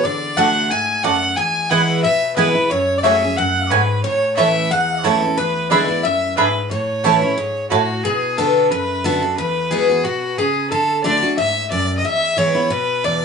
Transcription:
0.03 steel-string acoustic guitar D3, resonator guitar played with a steel bar D5, fiddle D5
0.37 steel-string acoustic guitar D3 A3 D4 F#4, mandolin A3 F#4 D5 A5, resonator guitar played with a steel bar F#5, fiddle F#5
0.70 steel-string acoustic guitar G#2, resonator guitar played with a steel bar G#5, fiddle G#5
1.03 steel-string acoustic guitar F#2, mandolin A3 F#4 D5 A5, resonator guitar played with a steel bar F#5, fiddle F#5
1.37 steel-string acoustic guitar E2, fiddle G#5, resonator guitar played with a steel bar G#5
1.70 steel-string acoustic guitar E3 G#3 B3 E4, mandolin B3 E4 B4 G#5, fiddle F#5, resonator guitar played with a steel bar F#5
2.03 steel-string acoustic guitar B2, fiddle E5, resonator guitar played with a steel bar E5
2.36 steel-string acoustic guitar E3 G#3 B3 E4, mandolin B3 E4 B4 G#5, fiddle B4, resonator guitar played with a steel bar B4
2.55 steel-string acoustic guitar B3 E4
2.70 steel-string acoustic guitar F#2, resonator guitar played with a steel bar C#5, fiddle C#5
2.98 resonator guitar played with a steel bar D5, fiddle D5
3.03 steel-string acoustic guitar F#3 A3 C#4 G#4, mandolin A3 F#4 C#5 G#5, fiddle E5, resonator guitar played with a steel bar E5
3.22 steel-string acoustic guitar C#4 G#4
3.37 steel-string acoustic guitar F#2, fiddle F#5, resonator guitar played with a steel bar F#5
3.70 steel-string acoustic guitar G#2, mandolin A3 F#4 C#5 G#5, fiddle B4, resonator guitar played with a steel bar B4
4.03 steel-string acoustic guitar A2, fiddle C#5, resonator guitar played with a steel bar C#5
4.37 steel-string acoustic guitar E3 A3 C#4 E4, mandolin A3 E4 C#5 A5, fiddle E5, resonator guitar played with a steel bar E5
4.71 steel-string acoustic guitar E2, resonator guitar played with a steel bar F#5, fiddle F#5
5.04 steel-string acoustic guitar E3 A3 C#4 E4, mandolin A3 E4 C#5 A5, fiddle A4, resonator guitar played with a steel bar A4
5.22 steel-string acoustic guitar C#4 E4
5.37 steel-string acoustic guitar E2, fiddle B4, resonator guitar played with a steel bar B4
5.70 steel-string acoustic guitar D3 G#3 B3 E4, mandolin D4 G#4 E5 B5, resonator guitar played with a steel bar D5, fiddle D5
5.88 steel-string acoustic guitar B3 E4
6.03 steel-string acoustic guitar F#2, resonator guitar played with a steel bar E5, fiddle E5
6.37 steel-string acoustic guitar G#2, mandolin D4 G#4 E5 B5, resonator guitar played with a steel bar B4, fiddle B4
6.70 steel-string acoustic guitar A2, resonator guitar played with a steel bar C#5, fiddle C#5
7.04 steel-string acoustic guitar E3 A3 C#4 E4, mandolin A3 E4 C#5 A5
7.21 steel-string acoustic guitar C#4 E4
7.38 steel-string acoustic guitar G#2
7.70 steel-string acoustic guitar A2, mandolin A3 E4 C#5 A5, fiddle F#4, resonator guitar played with a steel bar F#4
8.04 steel-string acoustic guitar B2, fiddle G#4, resonator guitar played with a steel bar G#4
8.37 steel-string acoustic guitar D3 B3 D4 F#4, fiddle A4, resonator guitar played with a steel bar A4
8.71 steel-string acoustic guitar F#2, fiddle B4, resonator guitar played with a steel bar B4
9.04 steel-string acoustic guitar D3 B3 D4 F#4, fiddle A4, resonator guitar played with a steel bar A4
9.22 steel-string acoustic guitar D4 F#4
9.37 steel-string acoustic guitar E2, fiddle B4, resonator guitar played with a steel bar B4
9.71 steel-string acoustic guitar E3 G#3 B3 F#4, fiddle G#4, resonator guitar played with a steel bar G#4
9.89 steel-string acoustic guitar B3 F#4
10.04 steel-string acoustic guitar B2, fiddle F#4, resonator guitar played with a steel bar F#4
10.38 steel-string acoustic guitar C#3, fiddle G#4, resonator guitar played with a steel bar G#4
10.70 steel-string acoustic guitar D3, fiddle A4, resonator guitar played with a steel bar A4
11.04 steel-string acoustic guitar D3 A3 D4 F#4, fiddle D5, resonator guitar played with a steel bar D5
11.23 steel-string acoustic guitar D4 F#4
11.37 steel-string acoustic guitar G#2, fiddle E5, resonator guitar played with a steel bar E5
11.71 steel-string acoustic guitar F#2, resonator guitar played with a steel bar D5, fiddle D5
11.97 fiddle D#5, resonator guitar played with a steel bar D#5
12.05 steel-string acoustic guitar E2, resonator guitar played with a steel bar E5, fiddle E5
12.37 steel-string acoustic guitar E3 G#3 B3 E4, resonator guitar played with a steel bar C#5, fiddle C#5
12.55 steel-string acoustic guitar B3 E4
12.70 steel-string acoustic guitar B2, resonator guitar played with a steel bar B4, fiddle B4
13.04 steel-string acoustic guitar E2, fiddle D5, resonator guitar played with a steel bar D5

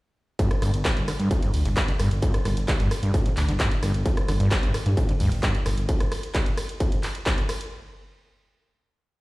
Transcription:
0.39 acid bass G2, kick, closed hi-hat, ride
0.51 cross-stick, closed hi-hat, ride
0.62 detuned saw bass G1, acid bass G2, cross-stick, closed hi-hat, open hi-hat, ride
0.74 detuned saw bass G1, closed hi-hat, ride
0.85 acid bass G#2, kick, snare, clap, closed hi-hat, ride
0.97 detuned saw bass G1, closed hi-hat, ride
1.08 acid bass D3, cross-stick, closed hi-hat, open hi-hat, ride
1.20 detuned saw bass G2, acid bass G2, closed hi-hat, ride
1.31 kick, closed hi-hat, ride
1.43 acid bass G2, closed hi-hat, ride
1.54 detuned saw bass D2, open hi-hat, ride
1.65 detuned saw bass G1, acid bass G#2, closed hi-hat, ride
1.76 kick, snare, clap, closed hi-hat, ride
1.88 acid bass D3, snare, closed hi-hat, ride
1.99 detuned saw bass G1, acid bass G2, cross-stick, closed hi-hat, open hi-hat, ride
2.11 detuned saw bass G1, closed hi-hat, ride
2.22 acid bass G2, kick, closed hi-hat, ride
2.34 cross-stick, snare, closed hi-hat, ride
2.45 detuned saw bass G1, acid bass G#2, cross-stick, closed hi-hat, open hi-hat, ride
2.57 detuned saw bass G1, snare, closed hi-hat, ride
2.68 acid bass D3, kick, snare, clap, closed hi-hat, ride
2.80 detuned saw bass G1, acid bass G2, snare, closed hi-hat, ride
2.91 cross-stick, closed hi-hat, open hi-hat, ride
3.03 detuned saw bass G2, acid bass G2, closed hi-hat, ride
3.14 kick, closed hi-hat, ride
3.26 acid bass G#2, closed hi-hat, ride
3.37 detuned saw bass D2, clap, closed hi-hat, open hi-hat, ride
3.49 detuned saw bass G1, acid bass D3, snare, closed hi-hat, ride
3.59 acid bass G2, kick, snare, clap, closed hi-hat, ride
3.71 snare, closed hi-hat, ride
3.83 detuned saw bass G1, acid bass G2, cross-stick, closed hi-hat, open hi-hat, ride
3.94 detuned saw bass G1, closed hi-hat, ride
4.06 acid bass G#2, kick, closed hi-hat, ride
4.17 cross-stick, closed hi-hat, ride
4.28 detuned saw bass G1, acid bass D3, cross-stick, closed hi-hat, open hi-hat, ride
4.40 detuned saw bass G1, acid bass G2, closed hi-hat, ride
4.51 kick, snare, clap, closed hi-hat, ride
4.63 detuned saw bass G1, acid bass G2, closed hi-hat, ride
4.74 cross-stick, closed hi-hat, open hi-hat, ride
4.86 detuned saw bass G2, acid bass G#2, closed hi-hat, ride
4.97 kick, closed hi-hat, ride
5.09 acid bass D3, closed hi-hat, ride
5.20 detuned saw bass D2, acid bass G2, open hi-hat, ride
5.32 detuned saw bass G1, closed hi-hat, ride
5.42 acid bass G2, kick, snare, clap, closed hi-hat, ride
5.55 snare, closed hi-hat, ride
5.65 detuned saw bass G1, acid bass G#2, cross-stick, closed hi-hat, open hi-hat, ride
5.77 detuned saw bass G1, closed hi-hat, ride
5.89 kick, closed hi-hat, ride
6.00 cross-stick, closed hi-hat, ride
6.12 cross-stick, open hi-hat, ride
6.23 closed hi-hat, ride
6.35 kick, clap, closed hi-hat, ride
6.46 closed hi-hat, ride
6.57 cross-stick, open hi-hat, ride
6.69 closed hi-hat, ride
6.80 kick, closed hi-hat, ride
6.92 closed hi-hat, ride
7.03 clap, open hi-hat, ride
7.15 closed hi-hat, ride
7.26 kick, clap, closed hi-hat, ride
7.38 closed hi-hat, ride
7.49 cross-stick, open hi-hat, ride
7.61 closed hi-hat, ride

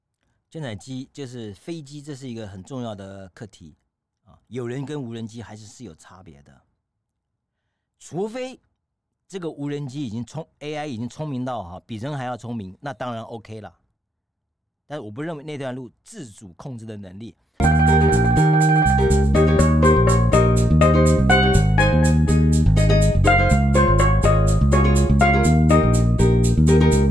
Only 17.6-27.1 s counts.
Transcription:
17.63 fingered electric bass D#2, steel pan G5, shaker
17.72 steel pan G5, shaker
17.79 steel pan G5
17.86 nylon-string guitar D#4 G4 A#4, steel pan G5, shaker
17.93 steel pan G5
18.00 nylon-string guitar D#4 G4 A#4, steel pan G5, shaker
18.09 fingered electric bass A#1, steel pan G5, shaker
18.16 steel pan G5
18.25 steel pan G5, shaker
18.31 steel pan G5
18.36 fingered electric bass D#3, nylon-string guitar D#4 G4 A#4, steel pan G5, shaker
18.45 steel pan G5
18.53 steel pan G5
18.61 steel pan G5, shaker
18.69 steel pan G5
18.75 steel pan G5, shaker
18.82 fingered electric bass C2, steel pan G5
18.86 steel pan G5, shaker
18.98 nylon-string guitar D#4 G4 A#4, shaker
19.10 fingered electric bass C#2, shaker
19.24 shaker
19.34 fingered electric bass D#2, nylon-string guitar D#4 G4 C#5, steel pan D#5, shaker
19.47 nylon-string guitar D#4 G4 C#5
19.59 fingered electric bass D#2, steel pan C#5, shaker
19.82 nylon-string guitar D#4 G4 A#4, steel pan C5, shaker
19.96 fingered electric bass A#1
20.07 steel pan C#5, shaker
20.32 fingered electric bass A#1, nylon-string guitar D#4 G4 A#4, steel pan D#5, shaker
20.57 shaker
20.70 fingered electric bass D#2
20.81 nylon-string guitar D#4 G4 C5, steel pan D#5, shaker
20.94 nylon-string guitar D#4 G4 C5
21.06 shaker
21.18 fingered electric bass C2
21.29 nylon-string guitar D#4 G4 C5, steel pan F#5, shaker
21.42 nylon-string guitar D#4 G4 C#5
21.54 fingered electric bass G#1, shaker
21.78 nylon-string guitar D#4 G#4 C5, steel pan G#5, shaker
21.93 fingered electric bass D#2
22.05 shaker
22.28 fingered electric bass D#2, nylon-string guitar D#4 G#4 D#5, shaker
22.53 shaker
22.66 fingered electric bass G#1
22.76 nylon-string guitar D#4 G#4 D#5, shaker
22.89 nylon-string guitar D#4 G#4 D#5
23.02 shaker
23.15 fingered electric bass F#1
23.24 nylon-string guitar D#4 G#4 C5, steel pan F5, shaker
23.38 nylon-string guitar D#4 G#4 C5
23.50 fingered electric bass C#2, shaker
23.74 nylon-string guitar F4 G#4 C#5, steel pan C5, shaker
23.88 fingered electric bass G#1
23.99 steel pan C#5, shaker
24.23 fingered electric bass G#1, nylon-string guitar F4 G#4 C#5, steel pan D#5, shaker
24.48 shaker
24.61 fingered electric bass C#2
24.72 nylon-string guitar F4 G#4 C#5, steel pan C#5, shaker
24.84 nylon-string guitar F4 G#4 C#5
24.96 shaker
25.10 fingered electric bass C#2
25.20 nylon-string guitar F4 G#4 C#5, steel pan F5, shaker
25.33 nylon-string guitar F4 G#4 A#4
25.44 fingered electric bass D#2, shaker
25.69 nylon-string guitar D#4 G4 A#4, steel pan D#5, shaker
25.83 fingered electric bass A#1
25.94 shaker
26.18 fingered electric bass A#1, nylon-string guitar D#4 G4 A#4, shaker
26.44 shaker
26.57 fingered electric bass D#2
26.67 nylon-string guitar D#4 G4 A#4, shaker
26.80 nylon-string guitar D#4 G4 A#4
26.92 fingered electric bass C#2, shaker

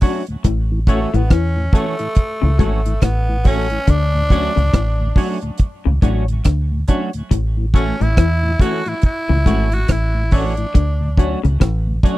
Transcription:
0.01 clean electric guitar F#3 A3 C#4 F#4, tonewheel organ C#4 D4 F#4, synth stab D4 F#4 C#5, kick, open hi-hat
0.27 tonewheel organ D2 A2, closed hi-hat
0.44 fingered electric bass A1, clean electric guitar A2, kick, closed hi-hat
0.71 tonewheel organ A2 E3
0.87 clean electric guitar E3 A3 C#4 F#4, tonewheel organ A3 C#4 F#4, tenor saxophone A3, synth stab F#4 A4 C#5, kick, closed hi-hat
1.14 fingered electric bass A1, clean electric guitar A2, tonewheel organ A2 E3, tenor saxophone B3, closed hi-hat
1.30 fingered electric bass E2, clean electric guitar E3, tenor saxophone C#4, kick, cross-stick, closed hi-hat
1.56 tonewheel organ A2 E3
1.73 clean electric guitar E3 A3 C#4 F#4, tonewheel organ A3 C#4 F#4, tenor saxophone A3, synth stab F#4 A4 C#5, kick, closed hi-hat
1.99 tonewheel organ A2 E3, muted clean electric guitar stroke, closed hi-hat
2.15 kick, closed hi-hat
2.42 fingered electric bass C#2, tonewheel organ A2 E3, clean electric guitar C#3
2.59 fingered electric bass G#1, clean electric guitar G#2 E3 A3 C#4 F#4, tonewheel organ A3 C#4 F#4, synth stab F#4 A4 C#5, kick, closed hi-hat
2.85 tonewheel organ A2 E3, closed hi-hat
3.02 fingered electric bass A1, clean electric guitar A2, tenor saxophone B3, kick, cross-stick, closed hi-hat
3.29 tonewheel organ A2 E3
3.44 clean electric guitar E3 A3 C#4 F#4, tonewheel organ A3 C#4 F#4, tenor saxophone C#4, synth stab F#4 A4 C#5, kick, open hi-hat
3.70 tonewheel organ A2 E3, closed hi-hat
3.87 fingered electric bass D2, clean electric guitar D3, tenor saxophone D4, kick, closed hi-hat
4.14 tonewheel organ D2 A2
4.30 clean electric guitar F#3 A3 C#4 F#4, tonewheel organ C#4 D4 F#4, synth stab D4 F#4 C#5, kick, closed hi-hat
4.56 fingered electric bass C#2, tonewheel organ D2 A2, clean electric guitar C#3, closed hi-hat
4.73 fingered electric bass A1, clean electric guitar A2, kick, cross-stick, closed hi-hat
4.99 tonewheel organ D2 A2
5.16 clean electric guitar F#3 A3 C#4 F#4, tonewheel organ C#4 D4 F#4, synth stab D4 F#4 C#5, kick, open hi-hat
5.42 tonewheel organ D2 A2, muted clean electric guitar stroke, closed hi-hat
5.58 kick, closed hi-hat
5.85 fingered electric bass C#2, tonewheel organ D2 A2, clean electric guitar C#3
6.02 fingered electric bass A1, clean electric guitar A2 F#3 A3 C#4 F#4, tonewheel organ C#4 D4 F#4, synth stab D4 F#4 C#5, kick, closed hi-hat
6.28 tonewheel organ D2 A2, closed hi-hat
6.45 fingered electric bass D2, clean electric guitar D3, kick, cross-stick, closed hi-hat
6.71 tonewheel organ D2 A2
6.88 clean electric guitar F#3 A3 C#4 F#4, tonewheel organ C#4 D4 F#4, synth stab D4 F#4 C#5, kick, closed hi-hat
7.13 tonewheel organ D2 A2, closed hi-hat
7.31 fingered electric bass A1, clean electric guitar A2, kick, closed hi-hat
7.57 tonewheel organ A2 E3
7.74 clean electric guitar E3 A3 C#4 F#4, tonewheel organ A3 C#4 F#4, tenor saxophone C#4, synth stab F#4 A4 C#5, kick, closed hi-hat
8.00 fingered electric bass A1, tonewheel organ A2 E3, clean electric guitar A2, tenor saxophone E4, closed hi-hat
8.17 fingered electric bass E2, clean electric guitar E3, kick, cross-stick, closed hi-hat
8.43 tonewheel organ A2 E3
8.59 clean electric guitar E3 A3 C#4 F#4, tonewheel organ A3 C#4 F#4, synth stab F#4 A4 C#5, tenor saxophone F#4, kick, closed hi-hat
8.86 tonewheel organ A2 E3, tenor saxophone E4, muted clean electric guitar stroke, closed hi-hat
9.02 tenor saxophone E4, kick, closed hi-hat
9.29 fingered electric bass C#2, tonewheel organ A2 E3, clean electric guitar C#3
9.45 fingered electric bass G#1, clean electric guitar G#2 E3 A3 C#4 F#4, tonewheel organ A3 C#4 F#4, synth stab F#4 A4 C#5, kick, closed hi-hat
9.71 tonewheel organ A2 E3, tenor saxophone F#4, closed hi-hat
9.88 fingered electric bass A1, clean electric guitar A2, tenor saxophone E4, kick, cross-stick, closed hi-hat
10.15 tonewheel organ A2 E3
10.31 clean electric guitar E3 A3 C#4 F#4, tonewheel organ A3 C#4 F#4, tenor saxophone D4, synth stab F#4 A4 C#5, kick, open hi-hat
10.57 tonewheel organ A2 E3, closed hi-hat
10.74 fingered electric bass D2, clean electric guitar D3, kick, closed hi-hat
11.01 tonewheel organ D2 A2
11.17 clean electric guitar F#3 A3 C#4 F#4, tonewheel organ C#4 D4 F#4, synth stab D4 F#4 C#5, kick, closed hi-hat
11.43 fingered electric bass C#2, tonewheel organ D2 A2, clean electric guitar C#3, closed hi-hat
11.60 fingered electric bass A1, clean electric guitar A2, kick, cross-stick, closed hi-hat
11.86 tonewheel organ D2 A2
12.03 clean electric guitar F#3 A3 C#4 F#4, tonewheel organ C#4 D4 F#4, synth stab D4 F#4 C#5, kick, closed hi-hat

